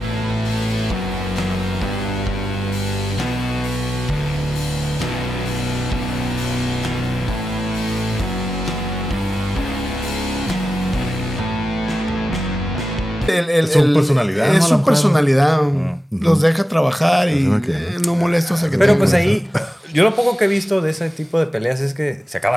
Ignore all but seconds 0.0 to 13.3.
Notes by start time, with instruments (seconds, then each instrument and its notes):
Already playing: tonewheel organ B3 F#4 B4
0.00 fingered electric bass A1, distorted electric guitar A2 A3
0.45 open hi-hat
0.90 fingered electric bass F#1, distorted electric guitar F#2 F#3, kick, open hi-hat
1.36 snare, open hi-hat
1.81 fingered electric bass G1, distorted electric guitar G2 G3, kick, open hi-hat
2.27 kick, open hi-hat
2.72 open hi-hat
3.17 fingered electric bass B1, distorted electric guitar B2 B3, snare, open hi-hat
3.64 open hi-hat
4.08 fingered electric bass D1, distorted electric guitar D2 D3, kick, open hi-hat
4.55 open hi-hat
4.99 fingered electric bass B0, distorted electric guitar B1 B2, snare, open hi-hat
5.46 open hi-hat
5.91 fingered electric bass B0, distorted electric guitar B1 B2, tonewheel organ E4, kick, open hi-hat
6.37 open hi-hat
6.82 snare, open hi-hat
7.28 fingered electric bass A1, distorted electric guitar A2 A3, kick, open hi-hat
7.74 open hi-hat
8.19 fingered electric bass F#1, distorted electric guitar F#2 F#3, kick, open hi-hat
8.65 snare, open hi-hat
9.10 fingered electric bass G1, distorted electric guitar G2 G3, kick, open hi-hat
9.56 fingered electric bass C#1, distorted electric guitar C#2 C#3, kick, open hi-hat
10.02 open hi-hat
10.47 fingered electric bass F#1, distorted electric guitar F#2 F#3, snare, open hi-hat
10.93 fingered electric bass B0, distorted electric guitar B1 B2, kick, open hi-hat
11.39 fingered electric bass A1, distorted electric guitar A2 A3, high tom
11.88 snare
12.08 mid tom
12.29 fingered electric bass F#1, distorted electric guitar F#2 F#3
12.33 snare
12.75 fingered electric bass A1, distorted electric guitar A2 A3, snare
12.99 kick
13.21 fingered electric bass B0, distorted electric guitar B1 B2, tonewheel organ B3 F#4 B4, kick, open hi-hat